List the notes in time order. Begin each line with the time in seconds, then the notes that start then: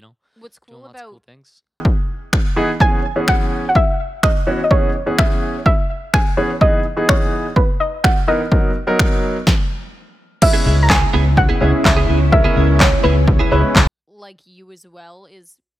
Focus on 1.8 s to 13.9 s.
Already playing: E5
1.85 kick
2.33 finger snap, kick
2.56 E3 B3 D#4 G#4
2.80 E3 B3 C#4 G#4 G#5, kick
3.16 E3 B3 C#4 G#4
3.28 F#5, finger snap, kick
3.69 F#5
3.75 E5, kick
4.23 D#5, finger snap, kick
4.47 E3 B3 C#4 F#4
4.64 D#5
4.71 E3 B3 C#4 G#4 C#5, kick
5.06 E3 B3 C#4 G#4
5.19 E5, finger snap, kick
5.66 E5, kick
6.14 G#5, finger snap, kick
6.37 E3 B3 C#4 G#4
6.61 E3 B3 D#4 G#4 D#5, kick
6.97 E3 B3 D#4 G#4
7.09 C#5, finger snap, kick
7.56 B4, kick
7.80 D#5
8.04 F#5, finger snap, kick
8.27 E3 B3 D#4 A#4 D#5
8.51 F#3 B3 D#4 A#4, kick
8.87 F#3 B3 D#4 A#4
8.99 finger snap, kick
9.47 kick, snare
10.42 C#3 G#3 B3 C#4 E4 B4 E5, muted clean electric guitar stroke, kick, crash
10.53 B3 E4 G#4
10.65 C#2 B3 E4 G#4
10.77 muted clean electric guitar stroke
10.83 A#5
10.90 G#5, kick, snare, clap
11.02 muted clean electric guitar stroke
11.13 C#2 B3 E4 G#4
11.25 muted clean electric guitar stroke
11.37 F#5, muted clean electric guitar stroke, kick
11.49 B3 E4 G#4
11.61 C#2 G#3 B3 C#4 E4 G#4
11.73 muted clean electric guitar stroke
11.85 C#2 E5, muted clean electric guitar stroke, kick, snare, clap
11.97 B3 E4 G#4
12.08 C#2 B3 E4 G#4
12.21 muted clean electric guitar stroke
12.32 G#3 C#4 E4 A#4 E5, muted clean electric guitar stroke, kick
12.44 B3 E4 G#4
12.56 C#2 B3 E4 G#4
12.68 muted clean electric guitar stroke
12.80 C#5, kick, snare, clap
12.92 muted clean electric guitar stroke
13.03 C#2 B3 E4 G#4 B4
13.16 muted clean electric guitar stroke
13.28 muted clean electric guitar stroke, kick
13.39 B3 E4 G#4
13.51 C#2 G#3 B3 C#4 E4 G#4 B4
13.63 muted clean electric guitar stroke
13.75 C#2, kick, snare, clap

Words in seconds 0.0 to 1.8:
know, What's cool about cool things.